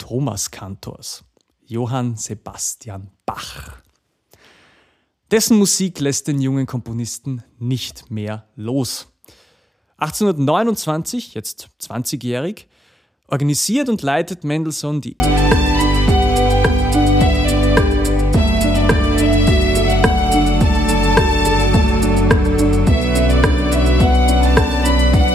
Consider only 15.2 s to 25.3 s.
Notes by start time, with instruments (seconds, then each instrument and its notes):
Already playing: analog synth bass G1, string quartet D3 B3 E4 G4 B4, felt piano B3 D4 G4 B4, violin section F#5
15.23 felt piano D4, shaker
15.36 violin section A5, shaker
15.51 felt piano B3, kick, cross-stick, shaker
15.66 shaker
15.77 felt piano D4, violin section B5, shaker
15.94 shaker
16.08 felt piano G4, violin section F#5, kick, shaker
16.22 shaker
16.36 felt piano B4, shaker
16.49 violin section G5, shaker
16.64 felt piano B3, kick, cross-stick, shaker
16.78 shaker
16.91 felt piano D4, violin section F#5, shaker
17.06 shaker
17.20 felt piano B3, violin section E5, kick, shaker
17.35 shaker
17.47 felt piano D4, violin section D5, shaker
17.63 shaker
17.77 felt piano G4, kick, cross-stick, shaker
17.91 shaker
18.05 felt piano B4, shaker
18.19 shaker
18.33 analog synth bass F#1, string quartet F#3, felt piano A3, violin section E5, kick, shaker
18.47 shaker
18.61 felt piano D4, shaker
18.67 string quartet D3
18.75 violin section D5, shaker
18.89 felt piano A3, kick, cross-stick, shaker
18.98 string quartet A4
19.04 shaker
19.18 felt piano D4, string quartet D5, violin section E5, shaker
19.33 shaker
19.47 felt piano F#4, kick, shaker
19.61 shaker
19.75 felt piano A4, shaker
19.90 violin section F#5, shaker
20.04 felt piano A3, kick, cross-stick, shaker
20.18 shaker
20.32 felt piano D4, shaker
20.46 shaker
20.61 felt piano A3, violin section A5, kick, shaker
20.75 shaker
20.89 felt piano D4, shaker
21.03 shaker
21.17 felt piano F#4, kick, cross-stick, shaker
21.31 shaker
21.45 felt piano A4, shaker
21.60 shaker
21.74 felt piano A3, kick, shaker
21.88 shaker
22.02 felt piano D4, shaker
22.17 shaker
22.30 felt piano A3, kick, cross-stick, shaker
22.45 shaker
22.59 felt piano D4, shaker
22.73 shaker
22.87 analog synth bass B1, felt piano B3, violin section E5, kick, shaker
23.01 string quartet B4, shaker
23.15 felt piano C#4, shaker
23.30 violin section D5, shaker
23.43 felt piano D4, kick, cross-stick, shaker
23.58 string quartet D5, shaker
23.72 felt piano F#4, violin section E5, shaker
23.86 shaker
24.00 felt piano B3, violin section F#5, kick, shaker
24.15 shaker
24.28 felt piano C#4, shaker
24.43 violin section A5, shaker
24.57 kick, cross-stick, shaker
24.71 shaker
24.85 felt piano C#4, violin section B5, shaker
24.99 shaker
25.13 felt piano D4, violin section F#5, kick, shaker
25.28 shaker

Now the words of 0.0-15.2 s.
Thomaskantors, Johann Sebastian Bach. Dessen Musik lässt den jungen Komponisten nicht mehr los. 1829, jetzt 20-jährig, organisiert und leitet Mendelssohn die